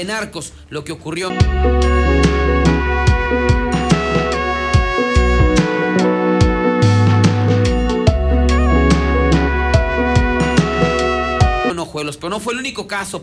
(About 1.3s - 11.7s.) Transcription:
Already playing: felt piano B3 A4 B4, violin section F#4, reed electric piano B4
1.40 808-style bass C#2, kick, closed hi-hat
1.64 felt piano B3
1.82 muted trumpet C#5, closed hi-hat, triangle
2.05 reed electric piano E3 B3 C#4
2.09 reed electric piano G#4
2.23 felt piano G#4, snare, closed hi-hat, maracas
2.47 felt piano B4
2.64 reed electric piano E3 B3 C#4, muted trumpet B4, snare, closed hi-hat
2.68 reed electric piano G#4
3.07 kick, closed hi-hat
3.31 felt piano B3
3.49 kick, closed hi-hat
3.72 snare, triangle
3.90 felt piano G#4, muted trumpet E5, snare, closed hi-hat, maracas
4.14 felt piano B4, snare
4.32 muted trumpet C#5, closed hi-hat
4.74 kick, closed hi-hat
4.98 felt piano B3
5.15 808-style bass B1, closed hi-hat, triangle
5.38 reed electric piano F#3 B3 D#4, kick
5.42 reed electric piano B4
5.56 felt piano A4, muted trumpet B4, snare, closed hi-hat, maracas
5.81 felt piano B4
5.96 reed electric piano F#3 B3, closed hi-hat
6.01 reed electric piano D#4 B4, muted trumpet A4
6.41 kick, closed hi-hat
6.64 felt piano B3
6.82 808-style bass G#2, open hi-hat
7.07 snare
7.24 felt piano B3, snare, closed hi-hat, maracas
7.48 felt piano B3, snare
7.65 808-style bass A1, closed hi-hat, triangle
7.89 felt piano A4, closed hi-hat
8.07 808-style bass C#2, violin section F#4, felt piano E5, kick, closed hi-hat
8.31 felt piano B3
8.49 muted trumpet C#5, closed hi-hat, triangle
8.58 muted trumpet D#5
8.66 muted trumpet C#5
8.71 reed electric piano E3 B3 C#4
8.76 reed electric piano G#4
8.90 felt piano G#4, snare, closed hi-hat, maracas
9.14 felt piano B4
9.31 reed electric piano E3 B3 C#4, muted trumpet B4, snare, closed hi-hat
9.35 reed electric piano G#4
9.74 felt piano E5, kick, closed hi-hat
9.98 felt piano B3
10.15 kick, closed hi-hat
10.40 snare, triangle
10.57 felt piano G#4, muted trumpet E5, snare, closed hi-hat, maracas
10.81 felt piano B4, snare
10.99 closed hi-hat
11.40 muted trumpet D#5, felt piano F#5, kick, closed hi-hat
11.64 felt piano B3

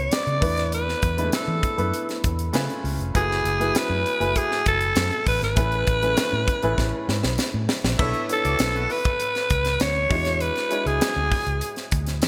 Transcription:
Already playing: grand piano G#3 B3 C#4 E4 B4 C#5, alto saxophone C#5
0.11 alto saxophone D5, snare, closed hi-hat, tambourine
0.27 fingered electric bass C#3, closed hi-hat
0.41 fingered electric bass E2, grand piano A3 B3 D4 E4 B4, kick, open hi-hat
0.57 snare, closed hi-hat
0.72 alto saxophone B4, closed hi-hat
0.89 snare
1.02 fingered electric bass E2, kick, closed hi-hat
1.17 grand piano G#3 B3 D4 E4 B4, closed hi-hat
1.24 grand piano A3
1.32 alto saxophone A4, muted fingered electric bass stroke, snare, closed hi-hat, tambourine
1.48 fingered electric bass E3
1.63 kick, closed hi-hat
1.77 fingered electric bass F#2, grand piano A3 B3 D4 E4 B4, closed hi-hat
1.94 closed hi-hat
2.09 snare, closed hi-hat
2.24 fingered electric bass E2, kick, closed hi-hat
2.39 closed hi-hat
2.53 fingered electric bass C#3, grand piano A3 C#4 F4 G#4 B4, snare, closed hi-hat, tambourine
2.70 closed hi-hat
2.84 fingered electric bass C#2, open hi-hat
2.99 fingered electric bass F1, closed hi-hat
3.14 fingered electric bass F#1, grand piano A3 E4 F#4 G#4 B4, alto saxophone G#4, kick, closed hi-hat
3.31 snare
3.44 fingered electric bass F#1, closed hi-hat
3.59 grand piano A3 E4 F#4 G#4 B4, closed hi-hat
3.75 alto saxophone B4, muted fingered electric bass stroke, snare, closed hi-hat, tambourine
3.90 fingered electric bass F#2
4.06 closed hi-hat
4.20 fingered electric bass F#1, grand piano A3 E4 F#4 B4 G#5, closed hi-hat
4.36 alto saxophone G#4, kick, closed hi-hat
4.51 snare
4.66 fingered electric bass F#1, alto saxophone A4, kick, closed hi-hat
4.81 closed hi-hat
4.96 fingered electric bass F#2, snare, closed hi-hat, tambourine
5.11 closed hi-hat
5.26 fingered electric bass A1, alto saxophone B4, kick, open hi-hat
5.42 fingered electric bass G#1, alto saxophone B4, snare, closed hi-hat
5.56 fingered electric bass A1, grand piano A3 C#4 E4 G#4 B4, kick, closed hi-hat
5.72 closed hi-hat
5.87 fingered electric bass A1, kick, closed hi-hat
6.02 grand piano A3 C#4 E4 G#4 B4, closed hi-hat
6.17 snare, closed hi-hat, tambourine
6.33 fingered electric bass A2
6.48 kick, closed hi-hat
6.62 fingered electric bass A1, grand piano A3 C#4 E4 G#4 B4, closed hi-hat
6.78 fingered electric bass A1, kick, snare
7.08 fingered electric bass G#2, snare
7.23 fingered electric bass B1, snare
7.38 snare, tambourine
7.54 fingered electric bass A2
7.69 snare
7.84 fingered electric bass A#1, snare
7.98 fingered electric bass B1, grand piano B3 D4 E4 A4 C#5, horn section E4 A4 C#5 E5, kick, crash
8.14 closed hi-hat
8.29 grand piano B3 D4 E4 A4 C#5, closed hi-hat
8.33 alto saxophone A4
8.44 fingered electric bass C#2, horn section D4 F#4 A4 D5, closed hi-hat
8.59 fingered electric bass B1, snare, closed hi-hat, tambourine
8.74 horn section B3 E4 F#4 B4, closed hi-hat
8.89 horn section B3 E4 F#4 B4, alto saxophone B4, open hi-hat
9.05 kick, closed hi-hat
9.20 closed hi-hat
9.35 snare, closed hi-hat
9.50 fingered electric bass C#2, kick, closed hi-hat
9.65 snare, closed hi-hat
9.80 fingered electric bass D2, alto saxophone C#5, snare, closed hi-hat, tambourine
10.09 fingered electric bass E2, grand piano G#3 D4 E4 F#4 C#5, kick, open hi-hat
10.25 snare, closed hi-hat
10.40 alto saxophone B4, closed hi-hat
10.56 snare, closed hi-hat
10.70 grand piano G#3 D4 E4 F#4 C#5, closed hi-hat
10.86 fingered electric bass C#2, alto saxophone G#4, closed hi-hat
11.01 snare, closed hi-hat, tambourine
11.16 fingered electric bass D2
11.32 kick, open hi-hat
11.47 fingered electric bass C#2, closed hi-hat
11.61 closed hi-hat
11.76 snare, closed hi-hat
11.91 fingered electric bass D2, kick, closed hi-hat
12.07 snare, closed hi-hat
12.22 fingered electric bass E2, snare, closed hi-hat, tambourine

